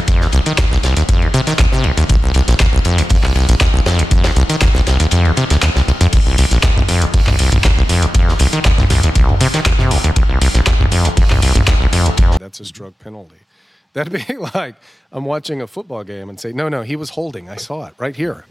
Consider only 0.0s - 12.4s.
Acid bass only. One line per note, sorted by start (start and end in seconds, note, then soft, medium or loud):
0.08 0.23 F2 medium
0.21 0.28 D#2 loud
0.33 0.40 C2 loud
0.46 0.53 D#3 medium
0.58 0.66 D#2 loud
0.71 0.78 C2 loud
0.83 0.94 C2 medium
0.97 1.03 D#2 medium
1.09 1.23 F2 medium
1.22 1.28 D#2 loud
1.34 1.41 C3 loud
1.47 1.54 D#3 medium
1.59 1.66 D#2 loud
1.72 1.86 C3 medium
1.84 1.92 A#1 medium
1.97 2.04 D#2 medium
2.09 2.17 C2 loud
2.23 2.33 C2 medium
2.35 2.42 C2 loud
2.48 2.55 A#1 loud
2.60 2.67 D#2 loud
2.73 2.80 C2 loud
2.85 3.00 F2 medium
2.98 3.02 C2 medium
3.10 3.18 F2 medium
3.23 3.33 C2 medium
3.35 3.46 C2 medium
3.49 3.55 A#1 loud
3.61 3.68 D#2 loud
3.74 3.81 C2 loud
3.86 4.01 F2 medium
3.99 4.03 C2 medium
4.11 4.26 F2 medium
4.24 4.31 D#2 loud
4.36 4.44 C2 loud
4.49 4.56 D#3 medium
4.62 4.69 D#2 loud
4.75 4.81 C2 loud
4.87 4.98 C2 medium
5.00 5.07 D#2 medium
5.12 5.27 F2 medium
5.25 5.32 D#2 loud
5.37 5.45 C3 medium
5.50 5.57 D2 medium
5.62 5.70 D#2 medium
5.76 5.82 C2 medium
5.88 5.92 C2 medium
6.01 6.07 F2 loud
6.13 6.20 C2 loud
6.26 6.36 C2 medium
6.38 6.45 C2 loud
6.51 6.58 A#1 loud
6.63 6.71 D#2 loud
6.76 6.83 C2 loud
6.89 7.03 F2 medium
7.02 7.06 C2 medium
7.14 7.21 F2 medium
7.27 7.37 C2 medium
7.39 7.50 C2 medium
7.52 7.59 A#1 loud
7.64 7.71 D#2 loud
7.77 7.84 C2 loud
7.89 8.04 F2 medium
8.02 8.07 C2 medium
8.15 8.29 F2 medium
8.28 8.34 D#2 loud
8.40 8.47 C2 loud
8.53 8.60 D#3 medium
8.65 8.72 D#2 loud
8.78 8.85 C2 loud
8.90 9.01 C2 medium
9.03 9.10 D#2 medium
9.15 9.30 C2 loud
9.29 9.35 D#2 loud
9.41 9.48 C3 loud
9.54 9.60 D#3 medium
9.66 9.73 D#2 loud
9.79 9.92 C3 medium
9.91 9.98 A#1 medium
10.04 10.11 D#2 medium
10.16 10.23 C2 loud
10.29 10.39 C2 medium
10.41 10.49 C2 loud
10.55 10.61 A#1 loud
10.67 10.74 D#2 loud
10.80 10.86 C2 loud
10.92 11.07 F2 medium
11.05 11.09 C2 medium
11.17 11.24 F2 medium
11.30 11.40 C2 medium
11.42 11.53 C2 medium
11.55 11.62 A#1 loud
11.67 11.75 D#2 loud
11.81 11.87 C2 loud
11.93 12.07 F2 medium
12.06 12.10 C2 medium
12.18 12.33 F2 medium
12.31 12.37 D#2 loud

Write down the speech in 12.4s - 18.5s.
That's a stroke penalty. That'd be like I'm watching a football game and say, No, no, he was holding. I saw it right here.